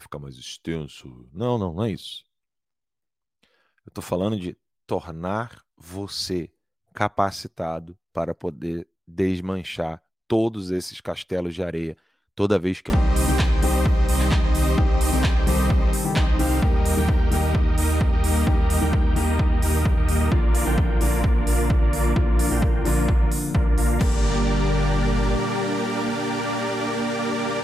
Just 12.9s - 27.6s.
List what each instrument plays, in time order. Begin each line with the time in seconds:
Already playing: analog synth pad G3 G4
12.93 sub bass C2, analog synth pad C3 D#3 D#4, grand piano D#3 G3 C4 G4, supersaw synth C4 D#4 G4 C5 D#5, kick
13.16 open hi-hat
13.27 sub bass C2, grand piano D#3 G3 C4 G4, supersaw synth C4 D#4 G4 C5 G5
13.39 kick, clap
13.61 sub bass C2, grand piano D#3 G3 C4 G4, supersaw synth C4 D#4 G4 C5 D#5, open hi-hat
13.86 kick
14.09 sub bass C2, supersaw synth C4 D#4 G4 C5 D#5, open hi-hat
14.20 clap
14.31 kick, clap
14.43 sub bass C2, supersaw synth C4 D#4 G4 C5 D#5
14.55 open hi-hat
14.77 sub bass C2, grand piano D#3 G3 C4 G4, supersaw synth C4 D#4 G4 C5 D#5, analog synth pad A4, kick
15.01 open hi-hat
15.12 sub bass C2, grand piano D#3 G3 C4 G4, supersaw synth C4 D#4 G4 C5 G5
15.24 kick, clap
15.46 sub bass C2, grand piano D#3 G3 C4 G4, supersaw synth C4 D#4 G4 C5 D#5, open hi-hat
15.70 kick
15.93 open hi-hat
16.04 grand piano D#3 G3 C4 G4
16.16 sub bass C2, supersaw synth C4 D#4 G4 C5 D#5, kick, clap
16.39 sub bass C2, grand piano D#3 G3 C4 G4, supersaw synth C4 D#4 G4 C5 F5, open hi-hat
16.62 sub bass D#2, analog synth pad A#2 D#3 G4, grand piano D#3 G3 A#3 G4, supersaw synth A#3 A#4, kick
16.85 open hi-hat
16.97 sub bass D#2, grand piano D#3 G3 A#3 G4, supersaw synth A#3 D#4 G4 A#4 G5
17.09 kick
17.30 sub bass D#2, grand piano D#3 G3 A#3 G4, supersaw synth A#3 D#4 G4 A#4 D#5, open hi-hat
17.55 kick
17.78 sub bass D#2, supersaw synth A#3 D#4 G4 A#4 D#5, open hi-hat
18.01 kick
18.12 sub bass D#2, supersaw synth A#3 D#4 G4 A#4 D#5
18.24 open hi-hat
18.46 sub bass D#2, grand piano D#3 G3 A#3 G4, supersaw synth A#3 D#4 G4 A#4 D#5, kick
18.70 open hi-hat
18.81 sub bass D#2, grand piano D#3 G3 A#3 G4, supersaw synth A#3 D#4 G4 A#4 G5
18.93 kick
19.15 sub bass D#2, grand piano D#3 G3 A#3 G4, supersaw synth A#3 D#4 G4 A#4 D#5, open hi-hat
19.39 kick
19.62 sub bass D#2, supersaw synth A#3 D#4 G4 A#4 D#5, open hi-hat
19.85 kick
19.97 sub bass D#2, supersaw synth A#3 D#4 G4 A#4 D#5
20.09 open hi-hat
20.31 sub bass A#1, grand piano D3 F3 A#3 F4, analog synth pad D3 F3 D4 F4, supersaw synth A#3 D4 F4, kick
20.55 open hi-hat
20.66 sub bass A#1, grand piano D3 F3 A#3 F4, supersaw synth A#3 D4 F4 A#4 G5
20.78 kick
21.00 sub bass A#1, grand piano D3 F3 A#3 F4, supersaw synth A#3 D4 F4 A#4 D5, open hi-hat
21.24 kick
21.47 sub bass A#1, supersaw synth A#3 D4 F4 A#4 D5, open hi-hat
21.70 kick
21.82 sub bass A#1, supersaw synth A#3 D4 F4 A#4 D5
21.93 open hi-hat
22.16 sub bass A#1, grand piano D3 F3 A#3 F4, supersaw synth A#3 D4 F4 A#4 D5, kick
22.39 open hi-hat
22.50 sub bass A#1, grand piano D3 F3 A#3 F4, supersaw synth A#3 D4 F4 A#4 G5
22.62 kick
22.84 sub bass A#1, grand piano D3 F3 A#3 F4, supersaw synth A#3 D4 F4 A#4 D5, open hi-hat
23.08 kick
23.32 open hi-hat
23.55 sub bass A#1, supersaw synth A#3 D4 F4 A#4 D5, kick
23.78 sub bass A#1, supersaw synth A#3 D4 F4 A#4 F5, open hi-hat
23.99 sub bass G1, analog synth pad A#2 D3 G3 D4 G4, grand piano D3 G3 A#3 G4, supersaw synth A#3 D4 G4 A#4 D5, kick, crash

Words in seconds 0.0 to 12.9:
ficar mais extenso. Não, não, não é isso. Eu estou falando de tornar você capacitado para poder desmanchar todos esses castelos de areia toda vez que